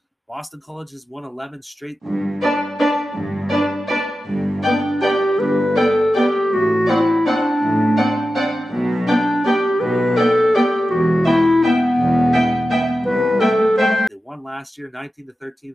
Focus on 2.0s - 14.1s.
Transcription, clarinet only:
\new Staff \with { instrumentName = "Clarinet" } { \time 3/4 \key g \major \tempo 4 = 164 r2. | r2. | r4 d'4 g'4 | b'4 a'4 g'4 |
fis'4 e'4 d'4~ | d'2. | r4 d'4 g'4 | b'4 a'4 g'4 |
fis'4 e'4 b4~ | b2. | b'4 a'4 c''4 | }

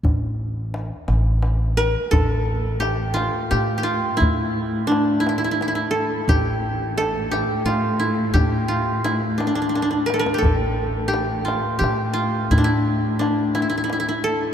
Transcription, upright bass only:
\new Staff \with { instrumentName = "Upright bass" } { \clef bass \time 6/8 \tempo 4. = 58 a,,4. a,,4. | a,,2 a,4 | a,2 r4 | a,,2 a,4 |
a,2 r4 | a,,2 a,4 | a,2 r4 | }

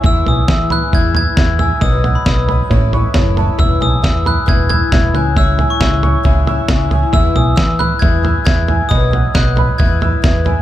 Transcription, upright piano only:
\new Staff \with { instrumentName = "Upright piano" } { \time 4/4 \key e \major \tempo 4 = 135 e''8 gis''8 e''8 b''8 e''8 e'''8 e''8 gis''8 | dis''8 fis''8 dis''8 b''8 cis''8 cis'''8 cis''8 a''8 | e''8 gis''8 e''8 b''8 e''8 e'''8 e''8 gis''8 | e''8 gis''8 e''8 cis'''8 e''8 e'''8 e''8 gis''8 |
e''8 gis''8 e''8 b''8 e''8 e'''8 e''8 gis''8 | dis''8 fis''8 dis''8 b''8 e''8 e'''8 e''8 gis''8 | }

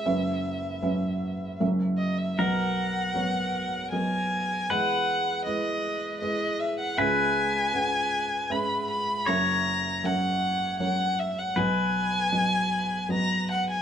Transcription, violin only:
\new Staff \with { instrumentName = "Violin" } { \time 3/4 \key b \major \tempo 4 = 78 e''2 r8 dis''16 e''16 | fis''2 gis''4 | fis''4 dis''4 dis''8 e''16 fis''16 | gis''2 b''8 b''8 |
ais''4 fis''4 fis''8 e''16 fis''16 | gis''2 ais''8 fis''16 gis''16 | }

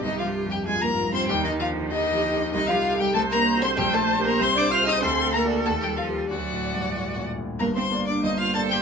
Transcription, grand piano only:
\new Staff \with { instrumentName = "Grand piano" } { \clef bass \time 2/4 \key ees \major \tempo 4 = 96 \tuplet 3/2 { c,8 g,8 f,8 g,8 aes,8 g,8 } | \tuplet 3/2 { ees,8 ees8 d8 ees8 f8 ees8 } | \key g \minor \tuplet 3/2 { c,8 ees'8 <g' a'>8 c,8 d'8 <fis' a'>8 } | \tuplet 3/2 { bes,,8 d'8 <g' bes'>8 c,8 c'8 <aes' ees''>8 } |
\tuplet 3/2 { d,8 a8 <fis' d''>8 ees,8 g8 <g' bes'>8 } | \tuplet 3/2 { d,8 a,8 g,8 a,8 bes,8 a,8 } | <g,, g,>8 <bes d' d''>8 <g,, g,>8 <bes d' d''>8 | }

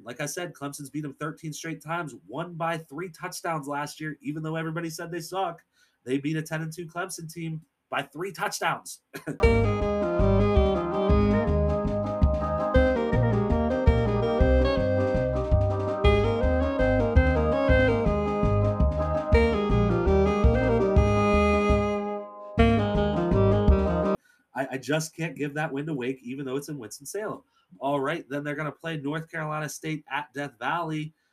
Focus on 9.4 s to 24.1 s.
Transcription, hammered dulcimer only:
\new Staff \with { instrumentName = "Hammered dulcimer" } { \time 9/8 \key aes \major \tempo 4. = 110 r8 <aes c' ees' aes'>8 r8 <aes c' ees' aes'>8 r8 <aes c' ees' aes'>8 r8 <aes c' ees' aes'>8 <aes c' ees' aes'>8 | r8 <aes c' ees' aes'>8 r8 <aes c' ees' aes'>8 r8 <aes c' ees' aes'>8 r8 <aes c' ees' aes'>8 <aes c' ees' aes'>8 | r8 <g bes ees' g'>8 r8 <g bes ees' g'>8 r8 <g bes ees' g'>8 r8 <g bes ees' g'>8 <g bes ees' g'>8 | r8 <g c' ees' g'>8 r8 <g c' ees' g'>8 r8 <g c' ees' g'>8 r8 <g c' ees' g'>8 <g c' ees' g'>8 |
r8 <aes c' ees' aes'>8 r8 <aes c' ees' aes'>8 r8 <aes c' ees' aes'>8 r8 <aes c' ees' aes'>8 <aes c' ees' aes'>8 | r8 <aes c' ees' aes'>8 r8 <aes c' ees' aes'>8 r8 <aes c' ees' aes'>8 r8 <aes c' ees' aes'>8 <aes c' ees' aes'>8 | r8 <g bes ees' g'>8 r8 <g bes ees' g'>8 r8 <g bes ees' g'>8 r8 <g bes ees' g'>8 <g bes ees' g'>8 | r8 <aes c' ees' aes'>8 r8 <aes c' ees' aes'>8 r2 r8 |
r8 <ees aes c' ees'>8 r8 <ees aes c' ees'>8 r8 <ees aes c' ees'>8 r8 <ees aes c' ees'>8 <ees aes c' ees'>8 | }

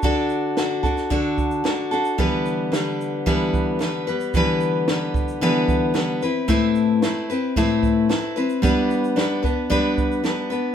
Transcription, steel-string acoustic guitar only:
\new Staff \with { instrumentName = "Steel-string acoustic guitar" } { \time 4/4 \key e \minor \tempo 4 = 112 <d d' fis' a'>4 <d d' fis' a'>8 <d' fis' a'>8 <d d' fis' a'>4 <d d' fis' a'>8 <d' fis' a'>8 | <d e g b b'>4 <d g b b'>4 <d e g b b'>4 <d g b b'>8 <g b b'>8 | <d e g b b'>4 <d g b b'>4 <d e g b b'>4 <d g b b'>8 <c' e' b'>8 | <a, a c' e' b'>4 <a c' e' b'>8 <c' e' b'>8 <a, a c' e' b'>4 <a c' e' b'>8 <c' e' b'>8 |
<g b d' b'>4 <g b d' b'>8 <b d' b'>8 <g b d' b'>4 <g b d' b'>8 <b d' b'>8 | }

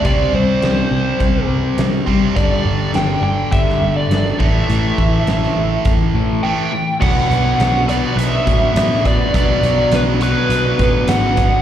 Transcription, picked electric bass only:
\new Staff \with { instrumentName = "Picked electric bass" } { \clef bass \time 4/4 \key b \phrygian \tempo 4 = 103 c,8 c,8 c,8 c,8 c,8 c,8 c,8 c,8 | g,,8 g,,8 g,,8 g,,8 g,,8 g,,8 g,,8 a,,8 | a,,8 a,,8 a,,8 a,,8 a,,8 a,,8 r4 | b,,8 b,,8 b,,4 b,,8 a,8 a,4 |
b,,8 b,,8 b,,4 b,,8 a,8 gis,,4 | }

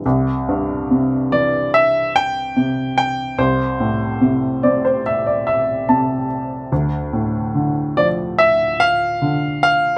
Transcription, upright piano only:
<<
  \new Staff \with { instrumentName = "Upright piano" } { \time 4/4 \key c \major \tempo 4 = 72 r1 | r4. d''16 c''16 e''16 d''16 e''8 a''4 | r1 | }
  \new Staff \with { instrumentName = "Upright piano" } { \clef bass \time 4/4 \key c \major c,8 g,8 c8 e4. c4 | c,8 a,8 c8 c'4. c4 | d,8 a,8 d8 f4. d4 | }
>>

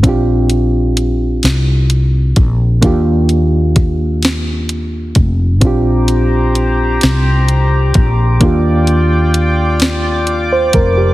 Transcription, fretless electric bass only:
\new Staff \with { instrumentName = "Fretless electric bass" } { \clef bass \time 6/8 \key bes \major \tempo 4. = 43 bes,,4. c,4 bes,,8 | ees,2~ ees,8 f,,8 | bes,,4. c,4 bes,,8 | ees,2~ ees,8 f,,8 | }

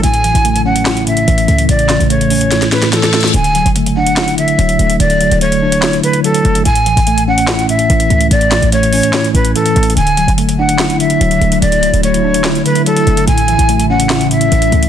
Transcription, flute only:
\new Staff \with { instrumentName = "Flute" } { \time 4/4 \key d \lydian \tempo 4 = 145 gis''4. fis''4 e''4. | d''4 cis''4. b'8 a'4 | gis''4. fis''4 e''4. | d''4 cis''4. b'8 a'4 |
gis''4. fis''4 e''4. | d''4 cis''4. b'8 a'4 | gis''4. fis''4 e''4. | d''4 cis''4. b'8 a'4 |
gis''4. fis''4 e''4. | }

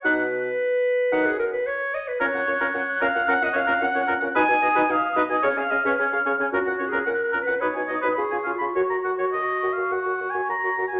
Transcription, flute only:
\new Staff \with { instrumentName = "Flute" } { \time 4/4 \key fis \major \tempo 4 = 110 fis'''8 r4. fis'''8 r4. | fis'''1 | dis'''2 eis'''2 | fis'''2 dis'''4 cis'''4~ |
cis'''2.~ cis'''8 r8 | }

